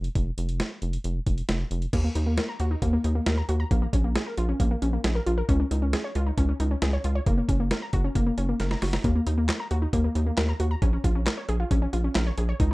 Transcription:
0.04 closed hi-hat
0.15 F1, kick, closed hi-hat
0.38 F1, closed hi-hat
0.49 closed hi-hat
0.60 snare, closed hi-hat
0.82 F1, closed hi-hat
0.93 closed hi-hat
1.04 F1, closed hi-hat
1.27 F1, kick, closed hi-hat
1.38 closed hi-hat
1.49 F1, snare, closed hi-hat
1.71 F1, closed hi-hat
1.82 closed hi-hat
1.93 D#2 A#3, kick, closed hi-hat, crash
2.04 A#3
2.15 D#2 D#4, closed hi-hat
2.26 A#3
2.38 A#4, snare, closed hi-hat
2.49 A#5
2.60 D#2 F#4, closed hi-hat
2.71 D#4
2.82 D#2 A#3, kick, closed hi-hat
2.93 A#3
3.04 D#2 D#4, closed hi-hat
3.15 A#3
3.26 D#2 A#4, snare, closed hi-hat
3.38 A#5
3.49 D#2 F#4, closed hi-hat
3.60 A#5
3.71 A#1 A#3, kick, closed hi-hat
3.82 A#3
3.93 A#1 C#4, kick, closed hi-hat
4.04 A#3
4.15 G#4, snare, closed hi-hat
4.26 A#4
4.38 A#1 F4, closed hi-hat
4.49 C#4
4.60 A#1 A#3, kick, closed hi-hat
4.71 A#3
4.82 A#1 C#4, closed hi-hat
4.93 A#3
5.04 A#1 G#4, snare, closed hi-hat
5.15 A#4
5.26 A#1 F4, closed hi-hat
5.38 A#4
5.49 C#2 C#4, kick, closed hi-hat
5.60 C#4
5.71 C#2 D#4, closed hi-hat
5.82 C#4
5.93 G#4, snare, closed hi-hat
6.04 C#5
6.15 C#2 F4, closed hi-hat
6.27 D#4
6.38 C#2 C#4, kick, closed hi-hat
6.49 C#4
6.60 C#2 D#4, closed hi-hat
6.71 C#4
6.82 C#2 G#4, snare, closed hi-hat
6.93 C#5
7.04 C#2 F4, closed hi-hat
7.15 C#5
7.26 F#1 A#3, kick, closed hi-hat
7.38 A#3
7.49 F#1 C#4, kick, closed hi-hat
7.60 A#3
7.71 A#4, snare, closed hi-hat
7.82 A#5
7.93 F#1 F#4, kick, closed hi-hat
8.04 C#4
8.15 F#1 A#3, kick, closed hi-hat
8.27 A#3
8.38 F#1 C#4, closed hi-hat
8.49 A#3
8.60 F#1 A#4, snare, closed hi-hat
8.71 A#5, snare
8.82 F#1 F#4, snare, open hi-hat
8.93 A#5, snare
9.04 D#2 A#3, kick, closed hi-hat
9.15 A#3
9.27 D#2 D#4, closed hi-hat
9.38 A#3
9.49 A#4, snare, clap, closed hi-hat
9.60 A#5
9.71 D#2 F#4, closed hi-hat
9.82 D#4
9.93 D#2 A#3, kick, closed hi-hat
10.04 A#3
10.15 D#2 D#4, closed hi-hat
10.26 A#3
10.37 D#2 A#4, snare, clap, closed hi-hat
10.49 A#5
10.60 D#2 F#4, closed hi-hat
10.71 A#5
10.82 A#1 C#4, kick, closed hi-hat
10.93 C#4
11.04 A#1 F4, kick, closed hi-hat
11.15 C#4
11.26 A#4, snare, clap, closed hi-hat
11.37 C#5
11.49 A#1 G#4, closed hi-hat
11.60 F4
11.71 A#1 C#4, kick, closed hi-hat
11.82 C#4
11.93 A#1 F4, closed hi-hat
12.04 C#4
12.15 A#1 A#4, snare, clap, closed hi-hat
12.26 C#5
12.38 A#1 G#4, closed hi-hat
12.49 C#5
12.60 C#2 D#4, kick, closed hi-hat

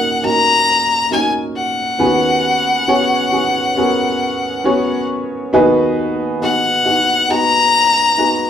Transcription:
Already playing: D#2 A#2 A#3 C#4 D#4 F#4 G#4 A#4 F#5
0.23 A#3 C#4 D#4 F#4 A#4 A#5
1.11 A#3 C#4 D#4 F#4 A#4 G#5
1.56 F#5
1.98 D#2 D#3 B3 C#4 F4 G#4 B4
2.06 F#4
2.87 B3 C#4 F#4 G#4 C#5
3.32 B3 C#4 F#4 G#4 B4
3.76 B3 C#4 F#4 G#4 A#4
4.64 B3 C#4 F#4 G#4 C#5
5.53 D#2 D#3 B3 D#4 F#4 G#4 B4
6.41 B3 D#4 F#4 G#4 B4 F#5
6.85 B3 D#4 F#4 G#4 B4
7.29 B3 D#4 F#4 G#4 B4 A#5
8.17 B3 D#4 F#4 G#4 B4

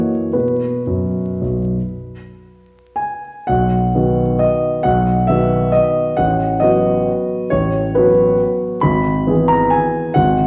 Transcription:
Already playing: E3 A#3 F#4 C#5
0.33 B2 B3 F#4 B4
0.87 F#2
1.41 B1
2.96 G#5
3.47 B1 F#5
3.95 D#3 B3 F#4
4.39 D#5
4.83 B1 F#5
5.27 D#3 B3 F#4 E5
5.72 D#5
6.17 A1 F#5
6.60 F#3 B3 F#4 D#5
7.50 A1 C#5
7.95 F#3 B3 F#4 B4
8.81 G#1 B5
9.27 E3 B3 G#4
9.48 A#5
9.70 G#5
10.14 G#1 F#5

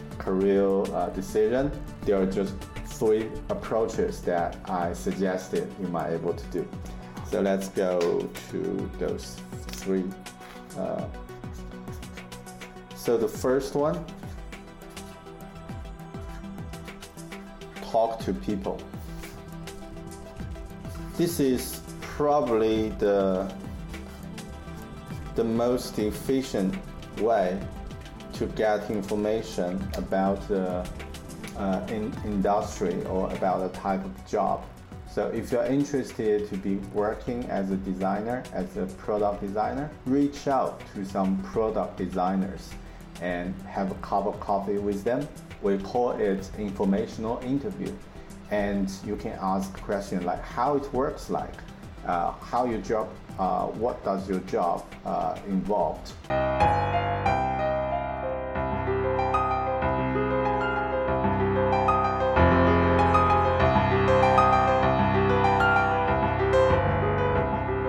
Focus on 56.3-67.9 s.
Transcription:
Already playing: C2 G5
56.30 D#5
56.60 G1 G#5
56.93 F5
57.26 C2 G5
57.59 D#5
57.91 F5
58.23 C5
58.55 C2
58.72 G2
58.87 G4
59.04 C5
59.19 G5
59.34 D#6
59.51 G5
59.67 C5
59.82 C2
59.98 C3
60.15 G#4
60.30 C5
60.45 G#5
60.61 F6
60.76 G#5
60.92 C5
61.08 C2
61.24 G2
61.40 G4
61.56 C5
61.72 G5
61.88 D#6
62.04 G5
62.20 C5
62.36 F1 F2
62.51 C3
62.67 G#4
62.83 C5
62.99 G#5
63.14 D#6
63.30 G#5
63.45 C5
63.60 C2
63.75 G2
63.91 G4
64.08 C5
64.23 G5
64.38 D#6
64.53 G5
64.67 C5
64.83 C2
64.99 G2
65.14 G4
65.29 B4
65.44 G5
65.60 F6
65.76 G5
65.91 B4
66.08 C2
66.22 G2
66.39 G4
66.53 C5
66.70 G1
66.86 D2
67.02 G#4
67.18 B4
67.35 C2
67.53 G2
67.68 G4
67.85 C5

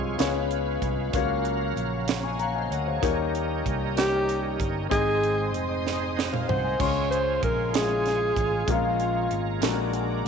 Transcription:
Already playing: C2 C3 F3 G#3 F4 G#4 C#5 F5 G#5 C6
0.18 C#2 G#3 B3 C#4 F4 G#4 A#4 C#5 B5, snare, closed hi-hat
0.25 B4
0.51 closed hi-hat
0.82 C2, kick, closed hi-hat
1.13 C#2 C#3 F#3 A#3 C#4 F4 F#4 A#4 C#5 F5 A#5, kick, closed hi-hat
1.45 closed hi-hat
1.76 A#1, closed hi-hat
2.08 snare, closed hi-hat
2.23 D#5 G#5 C#6
2.39 C#5 F5 F#5 A#5, closed hi-hat
2.55 C5 D#5 F5 G#5
2.71 D2 A#4 C#5 D#5 F#5, closed hi-hat
2.87 G#4 C5 C#5 F5
3.02 D#2 D#3 G3 A#3 C#4 D#4 G4 A#4 C#5 D#5 G5, kick, closed hi-hat
3.35 closed hi-hat
3.66 C2, kick, closed hi-hat
3.96 A#3 D#4 G4 C#5, snare, closed hi-hat
4.29 closed hi-hat
4.60 G1, kick, closed hi-hat
4.90 G#1 G#2 G#3 C4 D#4 G#4 C5 D#5 G#5 C6 D#6, kick, closed hi-hat
5.23 closed hi-hat
5.54 F1, closed hi-hat
5.87 snare
6.16 F#4 C5 D#5, snare
6.32 F4 A#4 C5 F5, mid tom
6.48 C2 F#4 C5 F#5, floor tom
6.65 A#4 D#5 G#5
6.79 C#2 C#3 G#3 C#4 F4 G#4 C#5 F5 G#5 C6, kick, crash
7.11 C5, closed hi-hat
7.43 A#1 A#4, kick, closed hi-hat
7.73 G#3 C#4 E4 G#4 D#5, snare, closed hi-hat
7.81 F4
8.06 snare, closed hi-hat
8.36 A1, kick, closed hi-hat
8.66 A#1 A#2 G#3 C4 C#4 F4 A#4 A#5, kick, closed hi-hat
8.71 C#4 F4
9.00 closed hi-hat
9.31 G#1, closed hi-hat
9.61 A#1 A#2 G#3 D4 F#4 A4 A#4 F#5 G#5 D6, snare, closed hi-hat
9.70 A#4
9.93 closed hi-hat

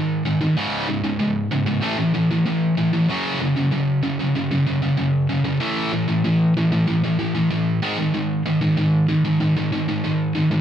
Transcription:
Already playing: G#2 D#3
0.25 G#2 D#3
0.41 G#2 D#3
0.57 C#2 G#2 C#3
0.89 C#2 G#2
1.04 C#2 G#2
1.19 C#2 G#2
1.52 C#2 G#2
1.67 C#2 G#2
1.82 A2 E3 A3
1.98 A2 E3
2.15 A2 E3
2.31 A2 E3
2.46 A2 E3
2.77 A2 E3
2.93 A2 E3
3.09 F#2 C#3 F#3
3.40 F#2 C#3
3.56 F#2 C#3
3.71 F#2 C#3
4.03 F#2 C#3
4.20 F#2 C#3
4.35 F#2 C#3
4.51 F#2 C#3
4.67 F#2 C#3
4.82 F#2 C#3
4.97 F#2 C#3
5.29 F#2 C#3
5.44 F#2 C#3
5.60 A2 E3 A3
5.93 A2 E3
6.08 A2 E3
6.24 A2 E3
6.57 A2 E3
6.72 A2 E3
6.87 A2 E3
7.03 A2 E3
7.19 A2 E3
7.35 A2 E3
7.50 A2 E3
7.83 G#2 D#3 G#3
7.99 G#2 D#3
8.14 G#2 D#3
8.46 G#2 D#3
8.61 G#2 D#3
8.77 G#2 D#3
9.08 G#2 D#3
9.25 G#2 D#3
9.40 G#2 D#3
9.57 G#2 D#3
9.72 G#2 D#3
9.88 G#2 D#3
10.04 G#2 D#3
10.35 G#2 D#3
10.51 G#2 D#3

